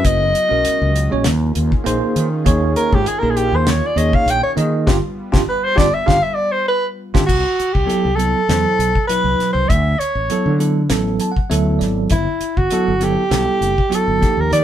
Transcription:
Already playing: F#3 G#3 B3 C#4 E4 F#4 B4
0.04 F#1 F#4 D#5, kick, closed hi-hat
0.35 closed hi-hat
0.49 B1 G#3 C#4 F#4 A#4
0.65 closed hi-hat
0.82 C#2
0.96 closed hi-hat
1.10 A#1 G#3 C#4 F#4 C#5
1.23 D#2 D#3 C#4 F4 G#4, snare, closed hi-hat
1.55 D#2, closed hi-hat
1.72 kick
1.84 A#1 A#3 D#4 G#4 C5, closed hi-hat
2.16 D#3, closed hi-hat
2.45 D#2 A#3 D#4 G#4 C#5, kick, closed hi-hat
2.76 A#4, closed hi-hat
2.93 G#2 G4, kick
3.06 G#4, muted fretless electric bass stroke, closed hi-hat
3.18 A#3 A#4
3.22 A#1 D#4 G#4 A#4
3.30 G#4
3.36 G4, closed hi-hat
3.52 D#2 C5
3.67 C#5, snare, closed hi-hat
3.86 D5
3.96 D#2 A#3 D#4 G#4 C#5 D#5, closed hi-hat
4.13 F5, kick
4.26 A#1 G5, closed hi-hat
4.43 C#5
4.56 D#3 A#3 D#4 G#4 D#5, closed hi-hat
4.86 G1 G3 B3 D4 F4 G4, kick, snare
5.32 G1 D4 F4 G4, kick, snare
5.48 B4
5.64 C5
5.76 G1 D4 F4 G4 D5, kick, snare
5.94 E5
6.06 G1 D4 F4 G4 F5, kick, snare
6.23 E5
6.34 D5
6.52 C5
6.68 B4
7.14 G1 D4 F4 G4, kick, snare
7.26 C2 F#4, kick, crash
7.60 muted fretless electric bass stroke, closed hi-hat
7.73 C2 G4, kick
7.86 F#3 B3 E4 A4, closed hi-hat
8.05 C2
8.16 F#3 B3 E4 A4, closed hi-hat
8.49 E2 B2 F#3 E4 C5, snare, closed hi-hat
8.79 B1, closed hi-hat
8.95 kick
9.07 B2 F#3 E4 B4, muted fretless electric bass stroke, closed hi-hat
9.24 C2
9.39 muted fretless electric bass stroke, snare, closed hi-hat
9.52 C2 C5
9.69 D2 E5, kick, closed hi-hat
9.99 C#5, muted fretless electric bass stroke, closed hi-hat
10.15 A1
10.29 F#3 B3 E4 A4, closed hi-hat
10.46 D3
10.58 F#3 B3 E4 A4, closed hi-hat
10.89 A1 F#3 B3 E4 A4, snare, closed hi-hat
11.20 A5, closed hi-hat
11.32 F#5
11.36 kick
11.50 D2 F#3 B3 E4 A4 E5, closed hi-hat
11.79 G#1 D5, snare, closed hi-hat
12.10 G1 E4, kick, closed hi-hat
12.40 muted fretless electric bass stroke, closed hi-hat
12.57 G1 F#4, kick
12.71 F#3 B3 E4 A4, muted fretless electric bass stroke, closed hi-hat
12.88 G1
12.99 F#3 B3 E4 G4 A4, closed hi-hat
13.29 B1 G3 B3 E4 A4, snare, closed hi-hat
13.61 F#1, closed hi-hat
13.78 kick
13.89 F#3 B3 E4 F#4, muted fretless electric bass stroke, closed hi-hat
13.95 A4
14.07 G1
14.21 F3 A#3 D#4 G4, muted fretless electric bass stroke, kick, snare, closed hi-hat
14.37 D#2 A#4
14.52 D#3 D5, closed hi-hat

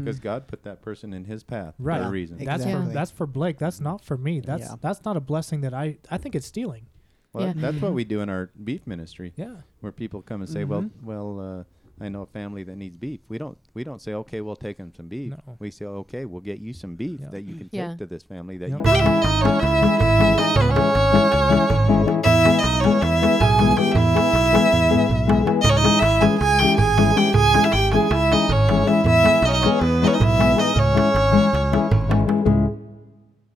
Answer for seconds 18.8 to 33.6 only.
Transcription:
18.84 C#2 E4 E5, darbuka dum
18.92 G4 G5
18.96 E5, darbuka tek
19.02 E3 G#3 C#4 E4
19.06 E4 G#4, darbuka tek
19.16 darbuka tek
19.22 G#1 D#4 D#5, darbuka tek
19.34 darbuka tek
19.41 E3 G#3 C#4 E4 G#4 C#5
19.45 darbuka tek
19.54 darbuka tek
19.60 C#2 E4 E5, darbuka tek
19.73 darbuka tek
19.81 E3 G#3 C#4 E4 G#4, darbuka tek
19.99 G#1 E4 E5, darbuka dum
20.19 E3 G#3 C#4 E4 G#4, darbuka tek
20.37 E3 G#3 C#4 D#4 E4 G#4 D#5, darbuka tek
20.55 C#2 C#4 C#5, darbuka dum
20.61 B3 B4
20.66 C#4, darbuka tek
20.71 E3 C#5
20.76 G#3 C#4 E4 G#4, darbuka tek
20.95 G#1, darbuka tek
21.12 E3 G#3 C#4 E4 G#4, darbuka tek
21.24 darbuka tek
21.32 C#2, darbuka tek
21.43 darbuka tek
21.49 E3 G#3 C#4 E4 G#4, darbuka tek
21.70 G#1, darbuka dum
21.88 E3 G#3 C#4 E4 G#4
22.06 E3 G#3 C#4 E4 G#4, darbuka tek
22.23 E2 E4 E5, darbuka dum
22.44 E3 G#3 B3 E4 G#4, darbuka tek
22.54 darbuka tek
22.59 D#5
22.63 B1 D#4, darbuka tek
22.74 darbuka tek
22.80 E3 G#3 B3 C#5
22.84 C#4 E4 G#4, darbuka tek
22.93 darbuka tek
23.01 E2 E4 E5, darbuka tek
23.21 E3 G#3 B3 E4 G#4, darbuka tek
23.40 B1 G#4 G#5, darbuka dum
23.59 E3 G#3 B3 E4 G#4, darbuka tek
23.71 G#5
23.76 E3 G#3 B3 E4 G4 G#4 G5, darbuka tek
23.93 E2 E4 E5, darbuka dum
24.06 darbuka tek
24.14 E3 G#3 B3 E4 G#4, darbuka tek
24.26 darbuka tek
24.33 B1, darbuka tek
24.45 darbuka tek
24.52 E3 G#3 B3 E4 G#4, darbuka tek
24.64 darbuka tek
24.72 E2, darbuka dum
24.89 E3 G#3 B3 E4 G#4
24.93 darbuka dum
25.09 B1, darbuka dum
25.27 E3 G#3 B3 E4 G#4, darbuka tek
25.45 E3 G#3 B3 E4 G#4, darbuka tek
25.62 C#2 D#4 D#5, darbuka dum
25.69 C#4 C#5
25.75 D#4 D#5, darbuka tek
25.82 E3 G#3 C#4 E4 G#4, darbuka tek
25.94 darbuka tek
25.99 G#1 E4 E5, darbuka tek
26.20 E3 G#3 C#4 E4 G#4 G#5, darbuka tek
26.32 darbuka tek
26.39 C#2 G#4 G#5, darbuka tek
26.59 E3 G#3 C#4 G4 G#4 G5, darbuka tek
26.63 E4
26.77 G#1 G#5, darbuka dum
26.81 G#4
26.98 E3 G#3 C#4 E4 G#4, darbuka tek
27.15 E3 G#3 C#4 E4 G4 G#4 G5, darbuka tek
27.34 C#2 G#4 G#5, darbuka dum
27.44 darbuka tek
27.53 E3 G#3 C#4 E4 G#4, darbuka tek
27.64 E4 E5, darbuka tek
27.72 G#1 G4 G5, darbuka tek
27.82 darbuka tek
27.92 E3 G#3 C#4 E4 G#4 G#5, darbuka tek
28.02 darbuka tek
28.11 C#2 E4 E5, darbuka tek
28.31 E3 G#3 C#4 D#4 E4 G#4 D#5, darbuka tek
28.49 G#1 C#4 C#5, darbuka dum
28.69 E3 G#3 C#4 E4 G#4, darbuka tek
28.86 E3 G#3 C#4 E4 G#4 E5, darbuka tek
29.04 E2 E4 E5, darbuka dum
29.14 darbuka tek
29.22 E3 G#3 B3 E4 G#4, darbuka tek
29.34 darbuka tek
29.42 B1 D#4 D#5, darbuka tek
29.46 C#4 C#5
29.53 D#4 D#5, darbuka tek
29.62 E3 G#3 B3 C#4 C#5, darbuka tek
29.66 G#4
29.72 darbuka tek
29.79 E2 B4, darbuka tek
29.83 B3
29.92 darbuka tek
30.02 E3 G#3 B3 C#4 D#4 E4 G#4 D#5
30.07 C#5
30.13 D#4 D#5
30.20 B1 E4 E5, darbuka dum
30.38 E3 G#3 B3 E4 G#4, darbuka tek
30.54 E3 G#3 B3 D#4 E4 G#4, darbuka tek
30.59 D#5
30.74 C#2 C#4, darbuka dum
30.79 C#5
30.93 E3 G#3 C#4 E4 G#4
30.97 darbuka tek
31.07 darbuka tek
31.14 G#1, darbuka tek
31.26 darbuka tek
31.31 E3 G#3 C#4 E4 G#4
31.53 C#2, darbuka tek
31.64 darbuka tek
31.72 E3 G#3 C#4 E4 G#4, darbuka tek
31.91 G#1, darbuka dum
32.01 darbuka tek
32.09 E3 G#3 C#4 E4 G#4, darbuka tek
32.20 darbuka tek
32.26 E3 G#3 C#4 E4 G#4, darbuka tek
32.38 darbuka tek
32.45 C#2 G#3 C#4 E4 G#4, darbuka dum

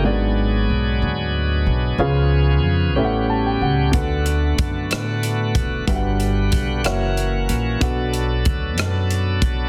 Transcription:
Already playing: A#4 G5
0.03 G#1 G#2 F#3 A#3 B3 D4 F#4 G#4 D5
0.10 B3
0.70 B1
1.02 D2
1.66 B1
1.98 C#2 C#3 F3 C#4 F4 G#4 B4 F5
2.63 F2
2.95 A1 A2 G3 C#4 G4 A4 B4 E5
3.04 F#5
3.30 A5
3.46 G5
3.61 C#2 F#5
3.92 D2 D3 A3 B3 D4 F#4 A4 B4 F#5, kick, closed hi-hat
4.26 closed hi-hat
4.58 F#2, kick, closed hi-hat
4.91 A2, cross-stick, closed hi-hat
5.23 closed hi-hat
5.55 E1, kick, closed hi-hat
5.87 G1 G2 D3 G3 D4 F#4 G4 B4 E5 F#5, kick, closed hi-hat
5.95 F#5
6.20 closed hi-hat
6.52 B1, kick, closed hi-hat
6.84 F#1 E3 A#3 C#4 E4 F#4 A#4 C#5 F#5, cross-stick, closed hi-hat
7.17 closed hi-hat
7.49 A#1, closed hi-hat
7.80 B1 B2 F#3 B3 D4 F#4 A4 B4 F#5, kick, closed hi-hat
8.13 closed hi-hat
8.45 D2, kick, closed hi-hat
8.78 F#2, cross-stick, closed hi-hat
9.11 closed hi-hat
9.42 B1, kick, closed hi-hat

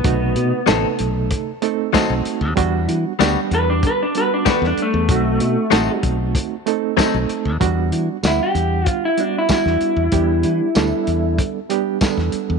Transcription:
Already playing: B3
0.04 B1 C3 A3 D#4 F#4, kick, closed hi-hat
0.36 B2, closed hi-hat
0.66 A1 C3 F#3 A3 C4 D#4 A4, snare, closed hi-hat, tambourine
0.99 B1, closed hi-hat
1.31 kick, closed hi-hat
1.62 A3 C4 D#4 A4, closed hi-hat
1.93 F#3 A3 C4 D#4 F#4 A4, kick, snare, closed hi-hat, tambourine
2.10 B1
2.25 muted fingered electric bass stroke, closed hi-hat
2.41 D#2
2.56 E2 G3 B3 D4 F#4, kick, closed hi-hat
2.88 E3, closed hi-hat
3.19 D2 G3 B3 D4 F#4 G4, snare, closed hi-hat, tambourine
3.51 E2 B4, closed hi-hat
3.70 D4
3.83 B4, kick, closed hi-hat
4.03 D4
4.15 G3 B3 D4 F#4 B4, closed hi-hat
4.34 D4
4.45 G3 B3 D4 F#4 A4, kick, snare, closed hi-hat, tambourine
4.50 B4
4.62 E2, snare
4.67 D4
4.77 muted fingered electric bass stroke, closed hi-hat
4.82 A3
4.94 E2
5.09 B1 A3 C4 D#4 F#4, kick, closed hi-hat
5.40 B2, closed hi-hat
5.71 A1 F#3 A3 C4 D#4 F#4 A4, snare, closed hi-hat, tambourine
6.03 B1, kick, closed hi-hat
6.35 kick, closed hi-hat
6.66 A3 C4 D#4 A4, closed hi-hat
6.97 F#3 A3 C4 D#4 A4, kick, snare, closed hi-hat, tambourine
7.14 B1
7.29 muted fingered electric bass stroke, closed hi-hat
7.45 D#2
7.60 E2 G3 B3 D4 F#4, kick, closed hi-hat
7.92 E3, closed hi-hat
8.23 D2 G3 B3 D4 F#5, snare, closed hi-hat, tambourine
8.27 E4
8.43 G4
8.55 E2, closed hi-hat
8.86 F4, kick, closed hi-hat
9.05 E4
9.18 G3 B3 D4 F#4, closed hi-hat
9.38 E4
9.49 G3 B3 D4 F#4, kick, snare, closed hi-hat, tambourine
9.54 E4
9.66 E2, snare
9.81 muted fingered electric bass stroke, closed hi-hat
9.97 E2
10.12 E2 G3 B3 D4 G4, kick, closed hi-hat
10.43 E3, closed hi-hat
10.75 D2 G3 B3 D4 A4, snare, closed hi-hat, tambourine
11.07 E2, closed hi-hat
11.38 kick, closed hi-hat
11.70 G3 B3 D4 G4, closed hi-hat
12.01 G3 B3 D4 A4, kick, snare, closed hi-hat, tambourine
12.17 E2, snare
12.32 muted fingered electric bass stroke, closed hi-hat
12.50 E2

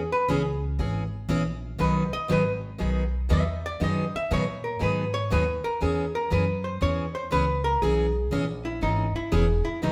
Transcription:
Already playing: E2 G#4
0.12 B4
0.28 C#2 E3 B3 C#4 G#4
0.79 G#1 E3 B3 C#4 G#4
1.29 A#1 E3 B3 C#4 G#4
1.78 B1 B2 D#3 F#3 B3 D#4 G#4 B4
2.13 D#5, muted upright bass stroke
2.28 G#1 B2 D#3 F#3 B3 D#4 G#4 B4
2.78 B1 B2 D#3 F#3 B3 D#4 G#4
3.29 E2 B2 D#3 F#3 B3 D#4 G#4 E5
3.66 D5
3.80 F#2 B2 D#3 F#3 B3 D#4 G#4 D#5
4.15 E5, muted upright bass stroke
4.31 A#2 B2 D#3 F#3 B3 D#4 G#4 C#5
4.64 A#4
4.79 G#2 B2 D#3 F#3 B3 D#4 G#4 B4
5.14 C#5
5.30 D#2 B2 D#3 F#3 B3 D#4 G#4 B4
5.64 A#4, muted upright bass stroke
5.81 E2 E3 B3 C#4 G#4
6.15 A#4
6.30 F#2 E3 B3 C#4 G#4 B4
6.64 C5
6.81 E2 E3 B3 C#4 G#4 C#5
7.15 C5
7.31 C#2 E3 B3 C#4 G#4 B4
7.64 A#4
7.82 B1 E3 B3 C#4 G#4
8.31 A#1 E3 B3 C#4 G#4
8.65 E4
8.81 G#1 E3 B3 C#4 D#4 G#4
9.16 E4, muted upright bass stroke
9.32 E1 E3 B3 C#4 G#4
9.65 E4, muted upright bass stroke
9.82 B1 B2 D#3 F#3 B3 D#4 G#4

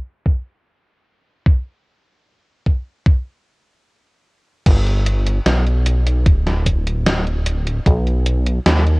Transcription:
0.26 kick
1.46 kick
2.66 kick
3.06 kick
4.66 G1, kick, closed hi-hat, crash
4.87 closed hi-hat
5.06 closed hi-hat
5.27 closed hi-hat
5.46 B1, snare, closed hi-hat
5.67 closed hi-hat
5.86 closed hi-hat
6.07 closed hi-hat
6.26 D1, kick, closed hi-hat
6.47 snare, closed hi-hat
6.66 kick, closed hi-hat
6.87 closed hi-hat
7.06 snare, closed hi-hat
7.27 closed hi-hat
7.46 closed hi-hat
7.67 closed hi-hat
7.86 B1, kick, closed hi-hat
8.07 closed hi-hat
8.26 closed hi-hat
8.46 closed hi-hat
8.66 D#2, snare, closed hi-hat
8.87 closed hi-hat

